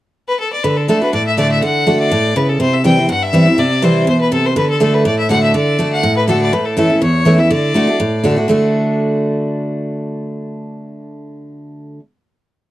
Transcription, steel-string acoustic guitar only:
0.64 D3
0.88 D3 A3 D4 F#4
1.02 D4 F#4
1.13 A2
1.37 D3 A3 D4 F#4
1.62 D3
1.86 D3 A3 D4 F#4
2.11 A2
2.36 C#3
2.60 C3
2.84 E3 G3 C4 E4
2.97 C4 E4
3.09 G2
3.33 E3 G3 C4 E4
3.46 C4 E4
3.58 C3
3.82 E3 G3 C4 E4
4.07 B2
4.32 C3
4.56 D3
4.80 D3 A3 D4 F#4
5.05 A2
5.29 D3 A3 D4 F#4
5.54 D3
5.78 D3 A3 D4 F#4
6.03 A2
6.28 D3 A3 D4 F#4
6.53 A2
6.77 E3 A3 C#4 E4
6.90 C#4 E4
7.02 E2
7.25 E3 A3 C#4 E4
7.38 C#4 E4
7.51 D3
7.74 D3 A3 D4 F#4
7.87 D4 F#4
8.00 A2
8.24 D3 A3 D4 F#4
8.36 D4 F#4
8.48 D3 A3 D4 F#4

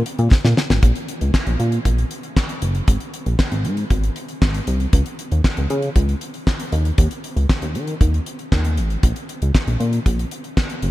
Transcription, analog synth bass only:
0.19 A#2
0.45 A#2
0.70 G#1
0.83 A#1
1.21 C#2
1.47 A#1
1.60 A#2
1.85 A#1
2.62 F#1
2.88 G#1
3.26 A#1
3.52 G#1
3.65 G#2
3.91 G#1
4.42 G#1
4.68 C2
4.93 C#2
5.32 D#2
5.57 C#2
5.70 C#3
5.96 C#2
6.72 D#2
6.98 D#2
7.36 C#2
7.62 D#2
7.75 D#3
8.01 D#2
8.52 D#2
8.78 G#1
9.03 A#1
9.42 C#2
9.67 A#1
9.80 A#2
10.06 A#1
10.83 F#1

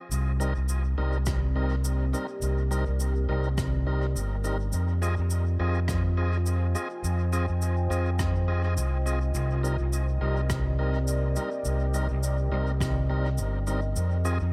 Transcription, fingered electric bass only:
0.11 C2
0.57 C2
0.98 C2
2.42 C2
2.88 C2
3.29 C2
4.16 G1
4.73 F2
5.19 F2
5.60 F2
7.04 F2
7.50 F2
7.91 F2
8.77 C2
9.35 C2
9.80 C2
10.21 C2
11.65 C2
12.11 C2
12.52 C2
13.39 G1
13.96 F2
14.42 F2

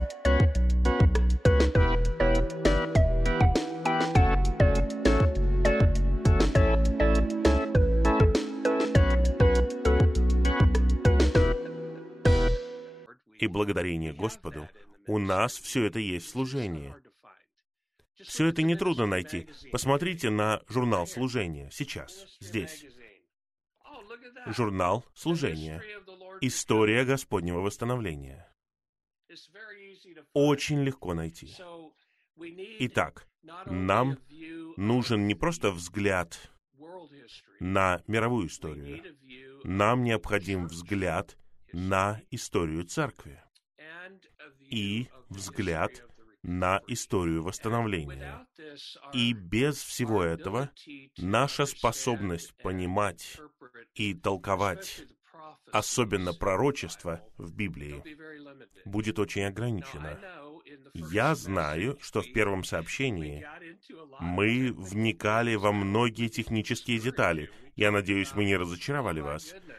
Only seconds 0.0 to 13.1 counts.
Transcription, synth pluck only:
0.25 C#5
1.45 B4
1.75 B4
2.20 C#5
2.65 D5
2.96 E5
3.41 F#5
3.86 G5
4.16 F#5
4.60 D5
5.05 C#5
5.65 D5
6.55 C#5
7.00 D5
7.45 C#5
7.75 B4
8.20 A4
8.65 B4
8.95 C#5
9.40 B4
9.85 A4
11.05 B4
11.35 B4
12.25 B4

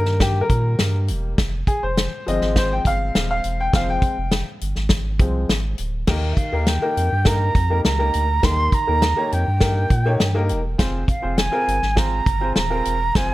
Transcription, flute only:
6.32 E5
6.38 F5
6.67 G5
7.27 A#5
7.85 A#5
8.45 C6
8.74 A#5
9.34 G5
11.09 F5
11.37 G#5
11.98 A#5
12.57 A#5
13.17 G#5

